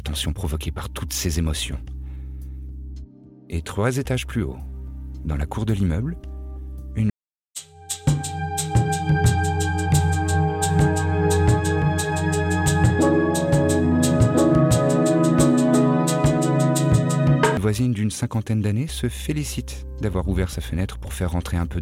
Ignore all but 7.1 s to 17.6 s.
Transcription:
7.55 ambient pad F2 D#3 G#4 G5, cabasa
7.90 cabasa
8.07 high conga, cabasa
8.24 cabasa
8.58 cabasa
8.75 low conga, cabasa
8.93 cabasa
9.09 high conga
9.24 low conga, cabasa
9.44 cabasa
9.61 cabasa
9.78 cabasa
9.92 high conga, cabasa
10.12 cabasa
10.27 ambient pad G#5, cabasa
10.63 cabasa
10.79 high conga, cabasa
10.97 cabasa
11.31 cabasa
11.48 low conga, cabasa
11.65 cabasa
11.82 high conga
11.99 cabasa
12.17 cabasa
12.33 cabasa
12.51 cabasa
12.66 high conga, cabasa
12.84 low conga, cabasa
12.99 ambient pad C#3 E3 B3 D#5, fm electric piano B3 D#4 E4 G#4 C#5, cabasa
13.35 cabasa
13.52 high conga, cabasa
13.69 cabasa
14.03 cabasa
14.20 low conga, cabasa
14.35 fm electric piano B3 D#4 E4 G#4 C#5, cabasa
14.55 high conga
14.71 low conga, cabasa
14.90 cabasa
15.06 cabasa
15.24 cabasa
15.38 fm electric piano B3 D#4 E4 G#4 C#5, high conga, cabasa
15.58 cabasa
15.73 fm electric piano B3 D#4 E4 G#4 D#5, ambient pad D#5, cabasa
16.08 cabasa
16.24 high conga, cabasa
16.42 cabasa
16.60 cabasa
16.76 cabasa
16.92 low conga, cabasa
17.10 cabasa
17.27 high conga
17.43 cross-stick, cabasa

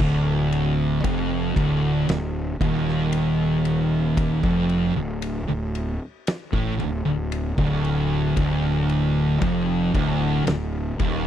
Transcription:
0.00 fingered electric bass D1, distorted electric guitar D2, kick
0.52 ride
1.04 fingered electric bass F1, distorted electric guitar F2, kick, ride
1.56 fingered electric bass D1, distorted electric guitar D2, kick, ride
2.08 fingered electric bass D1, distorted electric guitar D2, snare, ride
2.60 fingered electric bass D#1, distorted electric guitar D#2, kick, ride
2.88 snare
3.12 ride
3.65 ride
4.17 kick, ride
4.43 fingered electric bass F1, distorted electric guitar F2, kick
4.69 ride
4.96 fingered electric bass D1, distorted electric guitar D2
5.22 ride
5.49 fingered electric bass D1, distorted electric guitar D2
5.75 ride
6.27 snare, ride
6.53 fingered electric bass A1, distorted electric guitar A2, kick
6.79 fingered electric bass D1, distorted electric guitar D2, ride
7.06 fingered electric bass D1, distorted electric guitar D2
7.32 ride
7.58 fingered electric bass D1, distorted electric guitar D2, kick
7.85 ride
8.36 fingered electric bass D1, distorted electric guitar D2, kick, ride
8.89 ride
9.41 fingered electric bass F1, distorted electric guitar F2, kick, ride
9.94 fingered electric bass D1, distorted electric guitar D2, kick, ride
10.46 fingered electric bass D1, distorted electric guitar D2, snare, ride
10.99 fingered electric bass D#1, distorted electric guitar D#2, kick, ride

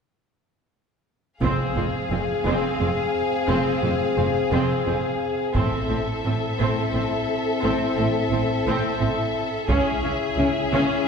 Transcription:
1.41 double bass section F1, cello section F2, french horn section C4 G#4, viola section C4, violin section G#4 F5, taiko
1.76 double bass section F1, cello section F2, viola section C4
2.11 double bass section F1, cello section F2, viola section C4
2.45 double bass section F1, cello section F2, viola section C4
2.79 double bass section F1, cello section F2, viola section C4
3.48 double bass section F1, cello section F2, viola section C4
3.83 double bass section F1, cello section F2, viola section C4
4.17 double bass section F1, cello section F2, viola section C4
4.52 double bass section F1, cello section F2, viola section C4
4.86 double bass section F1, cello section F2, viola section C4
5.55 double bass section A1, cello section A2, viola section C4, french horn section C4 E4, violin section A4 E5, taiko
5.89 double bass section A1, cello section A2, viola section C4
6.24 double bass section A1, cello section A2, viola section C4
6.59 double bass section A1, cello section A2, viola section C4
6.93 double bass section A1, cello section A2, viola section C4
7.62 double bass section A1, cello section A2, viola section C4
7.97 double bass section A1, cello section A2, viola section C4
8.31 double bass section A1, cello section A2, viola section C4
8.66 double bass section A1, cello section A2, viola section C4
9.00 double bass section A1, cello section A2, viola section C4
9.68 double bass section C#2, cello section C#3, french horn section C#4 E4, viola section C#4, violin section G#4 E5, taiko
10.03 double bass section C#2, cello section C#3, viola section C#4
10.38 double bass section C#2, cello section C#3, viola section C#4
10.73 double bass section C#2, cello section C#3, viola section C#4

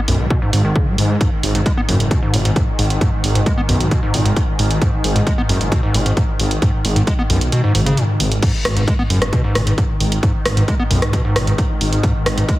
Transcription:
Already playing: synth drone G#2 D#3
0.08 detuned saw bass B1, acid bass F#2, open hi-hat
0.30 acid bass B2, kick
0.42 acid bass G#2
0.53 detuned saw bass G#1, acid bass G#2, open hi-hat
0.65 acid bass D#3
0.76 acid bass C#3, kick
0.87 acid bass G#3
0.98 detuned saw bass G#2, open hi-hat
1.21 acid bass G#2, kick, closed hi-hat
1.43 detuned saw bass G#1, open hi-hat
1.55 acid bass G#2, closed hi-hat
1.66 acid bass G#3, kick, closed hi-hat
1.77 acid bass B3
1.88 detuned saw bass F#1, acid bass F#2, open hi-hat
2.00 closed hi-hat
2.11 acid bass B2, kick, closed hi-hat
2.23 acid bass G#2
2.34 detuned saw bass G#1, acid bass B2, open hi-hat
2.45 acid bass G#2, closed hi-hat
2.56 acid bass G#2, kick, closed hi-hat
2.79 detuned saw bass G#1, open hi-hat
2.90 closed hi-hat
3.01 acid bass G#2, kick, closed hi-hat
3.24 detuned saw bass G#1, open hi-hat
3.35 acid bass G#2, closed hi-hat
3.46 acid bass G#3, kick, closed hi-hat
3.58 acid bass B3
3.69 detuned saw bass B1, acid bass F#2, open hi-hat
3.80 closed hi-hat
3.91 acid bass B2, kick, closed hi-hat
4.03 acid bass G#2
4.14 detuned saw bass G#1, acid bass B2, open hi-hat
4.25 acid bass G#2, closed hi-hat
4.36 acid bass G#2, kick, closed hi-hat
4.59 detuned saw bass G#1, open hi-hat
4.71 closed hi-hat
4.81 acid bass G#2, kick, closed hi-hat
5.04 detuned saw bass G#1, open hi-hat
5.15 acid bass G#2, closed hi-hat
5.26 acid bass G#3, kick, closed hi-hat
5.38 acid bass B3
5.49 detuned saw bass F#1, acid bass F#2, open hi-hat
5.61 closed hi-hat
5.72 acid bass B2, kick, closed hi-hat
5.83 acid bass G#2
5.94 detuned saw bass G#1, acid bass B2, open hi-hat
6.06 acid bass G#2, closed hi-hat
6.17 acid bass G#2, kick, closed hi-hat
6.40 detuned saw bass G#1, open hi-hat
6.51 closed hi-hat
6.62 acid bass G#2, kick, closed hi-hat
6.85 detuned saw bass G#1, open hi-hat
6.96 acid bass G#2, closed hi-hat
7.07 acid bass G#3, kick, closed hi-hat
7.19 acid bass B3
7.30 detuned saw bass B1, acid bass F#2, open hi-hat
7.41 closed hi-hat
7.52 acid bass B2, closed hi-hat
7.64 acid bass G#2
7.75 detuned saw bass G#1, acid bass G#2, open hi-hat
7.86 acid bass C#3, closed hi-hat
7.97 acid bass A2, closed hi-hat
8.20 detuned saw bass G#1, open hi-hat
8.32 closed hi-hat
8.42 acid bass G#2, synth drone G#2 D#3, kick, closed hi-hat, crash
8.65 detuned saw bass G#1, cross-stick, open hi-hat
8.77 acid bass G#2, closed hi-hat
8.88 acid bass G#3, kick, closed hi-hat
8.99 acid bass B3
9.10 detuned saw bass F#1, acid bass F#2, open hi-hat
9.22 cross-stick, closed hi-hat
9.33 acid bass B2, kick, closed hi-hat
9.44 acid bass G#2
9.55 detuned saw bass G#1, acid bass B2, cross-stick, open hi-hat
9.67 acid bass G#2, closed hi-hat
9.78 acid bass G#2, kick, closed hi-hat
10.00 detuned saw bass G#1, open hi-hat
10.12 closed hi-hat
10.23 acid bass G#2, kick, closed hi-hat
10.45 detuned saw bass G#1, cross-stick, open hi-hat
10.57 acid bass G#2, closed hi-hat
10.68 acid bass G#3, kick, closed hi-hat
10.80 acid bass B3
10.91 detuned saw bass B1, acid bass F#2, open hi-hat
11.02 cross-stick, closed hi-hat
11.13 acid bass B2, kick, closed hi-hat
11.25 acid bass G#2
11.36 detuned saw bass G#1, acid bass B2, cross-stick, open hi-hat
11.47 acid bass G#2, closed hi-hat
11.58 acid bass G#2, kick, closed hi-hat
11.81 detuned saw bass G#1, open hi-hat
11.93 closed hi-hat
12.03 acid bass G#2, kick, closed hi-hat
12.26 detuned saw bass G#1, cross-stick, open hi-hat
12.37 acid bass G#2, closed hi-hat
12.48 acid bass G#3, kick, closed hi-hat

